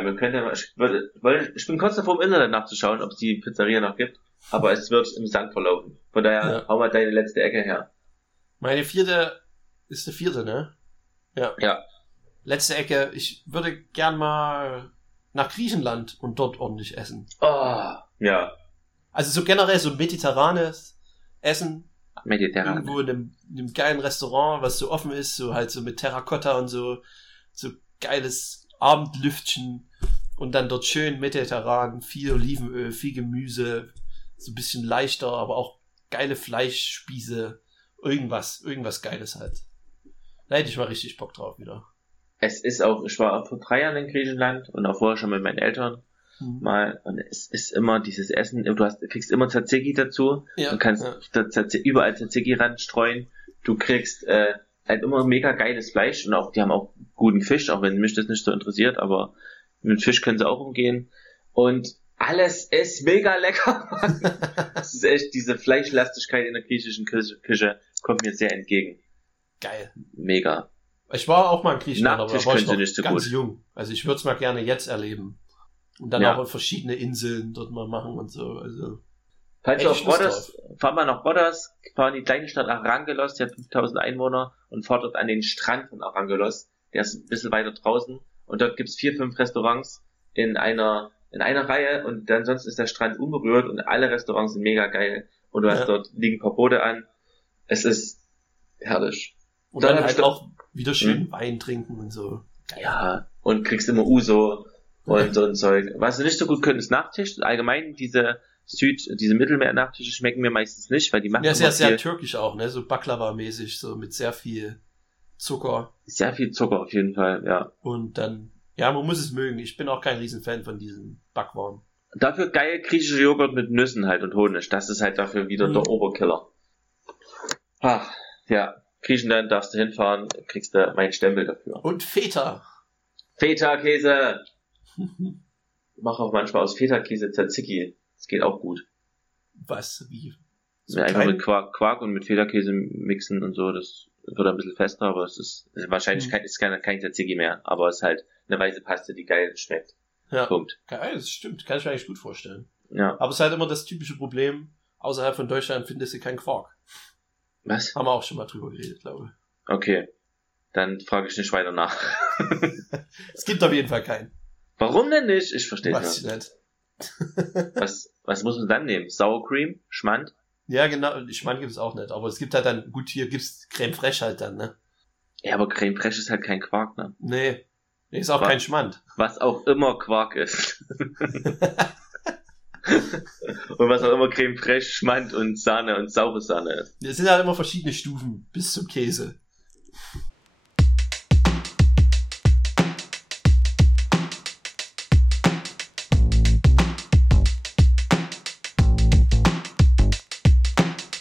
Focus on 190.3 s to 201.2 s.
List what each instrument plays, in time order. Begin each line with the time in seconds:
190.79 kick, closed hi-hat
190.99 closed hi-hat
191.12 closed hi-hat
191.31 kick, closed hi-hat
191.46 snare, clap, closed hi-hat
191.65 closed hi-hat
191.79 kick, closed hi-hat
191.98 kick, closed hi-hat
192.12 closed hi-hat
192.32 closed hi-hat
192.45 kick, closed hi-hat
192.65 closed hi-hat
192.78 snare, clap, closed hi-hat
192.99 closed hi-hat
193.13 closed hi-hat
193.31 closed hi-hat
193.45 kick, closed hi-hat
193.65 closed hi-hat
193.79 kick, closed hi-hat
193.98 closed hi-hat
194.12 snare, clap, closed hi-hat
194.32 closed hi-hat
194.46 closed hi-hat
194.65 closed hi-hat
194.79 closed hi-hat
194.98 closed hi-hat
195.12 kick, closed hi-hat
195.31 closed hi-hat
195.45 snare, clap, closed hi-hat
195.65 closed hi-hat
195.80 closed hi-hat
195.98 closed hi-hat
196.12 fingered electric bass A1, kick, closed hi-hat
196.32 closed hi-hat
196.45 closed hi-hat
196.64 fingered electric bass C2, kick, closed hi-hat
196.79 snare, clap, closed hi-hat
196.98 closed hi-hat
197.12 kick, closed hi-hat
197.31 fingered electric bass G1, kick, closed hi-hat
197.46 closed hi-hat
197.65 closed hi-hat
197.78 kick, closed hi-hat
197.98 closed hi-hat
198.11 snare, clap, closed hi-hat
198.32 closed hi-hat
198.46 closed hi-hat
198.64 closed hi-hat
198.79 fingered electric bass A1, kick, closed hi-hat
198.98 closed hi-hat
199.12 kick, closed hi-hat
199.31 fingered electric bass A1, closed hi-hat
199.45 snare, clap, closed hi-hat
199.65 closed hi-hat
199.79 kick, closed hi-hat
199.98 fingered electric bass G1, closed hi-hat
200.12 closed hi-hat
200.31 closed hi-hat
200.45 kick, closed hi-hat
200.65 closed hi-hat
200.78 snare, clap, closed hi-hat
200.99 closed hi-hat
201.13 closed hi-hat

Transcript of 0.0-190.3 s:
Wir können ja mal, ich, weil ich bin kurz davor im Internet nachzuschauen, ob es die Pizzeria noch gibt, aber es wird im Sand verlaufen. Von daher, Ja. hau mal deine letzte Ecke her. Meine vierte ist der vierte, ne? Ja. Ja. Letzte Ecke. Ich würde gern mal nach Griechenland und dort ordentlich essen. Oh, ja, Also so generell so mediterranes Essen. mediterran. Irgendwo in einem, in einem geilen Restaurant, was so offen ist, so halt so mit Terrakotta und so, so geiles Abendlüftchen und dann dort schön mediterran, viel Olivenöl, viel Gemüse, so ein bisschen leichter, aber auch geile Fleischspieße, irgendwas, irgendwas Geiles halt. Da hätte ich mal richtig Bock drauf wieder. Es ist auch, ich war vor drei Jahren in Griechenland und auch vorher schon mit meinen Eltern. mhm. mal und es ist immer dieses Essen, du hast, kriegst immer Tzatziki dazu, ja, du kannst ja. Tzatziki, überall Tzatziki ranstreuen, du kriegst äh, halt immer mega geiles Fleisch und auch, die haben auch guten Fisch, auch wenn mich das nicht so interessiert, aber mit Fisch können sie auch umgehen und alles ist mega lecker. das ist echt, diese Fleischlastigkeit in der griechischen Küche kommt mir sehr entgegen. Geil. Mega. Ich war auch mal in Griechenland, aber da war ich noch nicht ganz gut. jung. Also ich würde es mal gerne jetzt erleben. Und dann ja. auch verschiedene Inseln dort mal machen und so. Also Falls du auf Rodas, fahr mal nach Rodas, fahr in die kleine Stadt Arangelos, die hat 5000 Einwohner und fahr dort an den Strand von Arangelos. Der ist ein bisschen weiter draußen und dort gibt's vier, fünf Restaurants in einer in einer Reihe und ansonsten ist der Strand unberührt und alle Restaurants sind mega geil und du hast dort liegen ein paar Boote an. Es ist herrlich. Und dann, dann halt auch wieder schön hm. Wein trinken und so. Geil. Ja, und kriegst immer Uso und so ein Zeug. Was du nicht so gut können, ist Nachtisch. Allgemein diese Süd, diese Mittelmeer-Nachtische schmecken mir meistens nicht, weil die machen Ja, sehr, sehr türkisch auch, ne? So Baklava-mäßig, so mit sehr viel Zucker. Sehr viel Zucker auf jeden Fall, ja. Und dann, ja, man muss es mögen. Ich bin auch kein Riesenfan von diesen Backwaren. Dafür geil griechische Joghurt mit Nüssen halt und Honig. Das ist halt dafür wieder mhm. der Oberkiller. Ach, ja. Griechenland darfst du hinfahren, kriegst du meinen Stempel dafür. Und Feta. Feta-Käse. Mach auch manchmal aus Feta-Käse Tzatziki. Das geht auch gut. Was? Wie? So ja, einfach mit Quark, Quark und mit Federkäse mixen und so, das wird ein bisschen fester, aber es ist also wahrscheinlich hm. kein, ist kein, kein Tzatziki mehr, aber es ist halt eine weiße Paste, die geil schmeckt. Ja. Punkt. Geil, das stimmt, kann ich mir eigentlich gut vorstellen. Ja. Aber es ist halt immer das typische Problem, außerhalb von Deutschland findest du keinen Quark. Was? Haben wir auch schon mal drüber geredet, glaube ich. Okay. Dann frage ich nicht weiter nach. es gibt auf jeden Fall keinen. Warum denn nicht? Ich verstehe es nicht. was, was muss man dann nehmen? Sour Cream? Schmand? Ja, genau. Schmand gibt es auch nicht. Aber es gibt halt dann, gut, hier gibt's Creme Fraiche halt dann, ne? Ja, aber Creme Fraiche ist halt kein Quark, ne? Nee. Ist auch was, kein Schmand. Was auch immer Quark ist. und was auch immer Creme Fraiche, Schmand und Sahne und saure Sahne ist. Es sind halt immer verschiedene Stufen bis zum Käse.